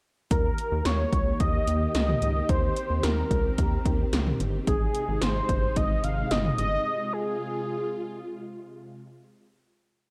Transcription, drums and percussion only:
0.31 kick loud
0.31 closed hi-hat medium
0.58 closed hi-hat medium
0.85 snare loud
0.85 closed hi-hat medium
1.13 kick medium
1.13 closed hi-hat medium
1.40 kick medium
1.40 closed hi-hat medium
1.67 closed hi-hat medium
1.95 snare loud
1.95 closed hi-hat medium
2.08 mid tom medium
2.22 closed hi-hat medium
2.49 kick loud
2.49 closed hi-hat medium
2.76 closed hi-hat medium
3.03 snare loud
3.03 closed hi-hat medium
3.31 kick medium
3.31 closed hi-hat medium
3.58 kick medium
3.58 closed hi-hat medium
3.85 kick medium
3.85 closed hi-hat medium
4.13 snare loud
4.13 closed hi-hat medium
4.27 mid tom medium
4.40 closed hi-hat medium
4.67 kick loud
4.67 closed hi-hat medium
4.95 closed hi-hat medium
5.22 snare loud
5.22 closed hi-hat medium
5.49 kick medium
5.49 closed hi-hat medium
5.76 kick medium
5.76 closed hi-hat medium
6.04 closed hi-hat medium
6.31 snare loud
6.31 closed hi-hat medium
6.45 mid tom medium
6.58 closed hi-hat medium

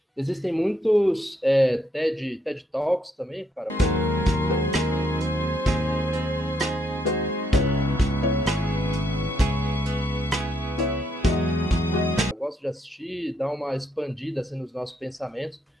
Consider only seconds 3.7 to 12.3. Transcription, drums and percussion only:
3.79 kick medium
3.79 closed hi-hat medium
4.26 kick medium
4.26 closed hi-hat soft
4.73 cross-stick medium
4.73 closed hi-hat medium
5.20 closed hi-hat soft
5.66 kick medium
5.66 closed hi-hat medium
6.13 closed hi-hat soft
6.60 cross-stick medium
6.60 closed hi-hat medium
7.06 closed hi-hat soft
7.53 kick medium
7.53 closed hi-hat medium
8.00 kick medium
8.00 closed hi-hat soft
8.46 cross-stick medium
8.46 closed hi-hat medium
8.93 closed hi-hat soft
9.39 kick medium
9.39 closed hi-hat medium
9.86 closed hi-hat soft
10.31 cross-stick medium
10.31 closed hi-hat medium
10.78 closed hi-hat soft
11.24 kick medium
11.24 closed hi-hat medium
11.70 kick medium
11.70 closed hi-hat soft
12.17 snare medium
12.17 closed hi-hat medium

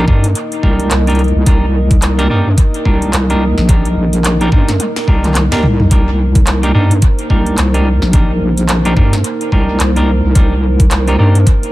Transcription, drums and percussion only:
0.08 kick loud
0.24 closed hi-hat medium
0.35 closed hi-hat medium
0.52 closed hi-hat soft
0.63 kick medium
0.80 closed hi-hat soft
0.91 clap loud
0.91 closed hi-hat medium
1.07 closed hi-hat soft
1.10 closed hi-hat soft
1.15 closed hi-hat soft
1.19 closed hi-hat soft
1.24 closed hi-hat soft
1.28 closed hi-hat soft
1.46 kick loud
1.46 closed hi-hat medium
1.91 kick loud
1.91 closed hi-hat medium
2.02 clap loud
2.02 closed hi-hat medium
2.19 closed hi-hat soft
2.58 kick loud
2.58 closed hi-hat medium
2.74 closed hi-hat soft
2.85 kick medium
3.02 closed hi-hat soft
3.13 clap loud
3.13 closed hi-hat medium
3.30 closed hi-hat soft
3.58 snare medium
3.69 kick loud
3.69 closed hi-hat medium
3.85 closed hi-hat soft
4.13 closed hi-hat medium
4.24 clap loud
4.24 closed hi-hat medium
4.41 closed hi-hat soft
4.52 kick loud
4.68 snare medium
4.68 closed hi-hat medium
4.80 closed hi-hat medium
4.80 high tom medium
4.96 snare medium
4.96 closed hi-hat soft
5.08 kick medium
5.24 clap soft
5.24 closed hi-hat soft
5.24 mid tom medium
5.26 clap soft
5.32 clap soft
5.35 clap loud
5.35 closed hi-hat medium
5.35 mid tom medium
5.52 snare medium
5.52 closed hi-hat soft
5.63 mid tom loud
5.80 mid tom medium
5.91 kick loud
5.91 closed hi-hat medium
6.35 kick loud
6.35 closed hi-hat medium
6.47 clap loud
6.47 closed hi-hat medium
6.63 closed hi-hat soft
6.91 closed hi-hat medium
7.02 kick loud
7.02 closed hi-hat medium
7.19 closed hi-hat soft
7.30 kick medium
7.46 closed hi-hat soft
7.58 clap loud
7.58 closed hi-hat medium
7.74 closed hi-hat soft
8.02 snare medium
8.13 kick loud
8.13 closed hi-hat medium
8.57 closed hi-hat medium
8.69 clap loud
8.69 closed hi-hat medium
8.85 closed hi-hat soft
8.97 kick loud
9.13 snare medium
9.13 closed hi-hat medium
9.24 closed hi-hat medium
9.41 closed hi-hat soft
9.52 kick medium
9.80 clap loud
9.80 closed hi-hat medium
9.96 closed hi-hat soft
10.35 kick loud
10.35 closed hi-hat medium
10.80 kick loud
10.80 closed hi-hat medium
10.91 clap loud
10.91 closed hi-hat medium
11.08 closed hi-hat soft
11.35 closed hi-hat medium
11.47 kick loud
11.47 closed hi-hat medium
11.63 closed hi-hat soft

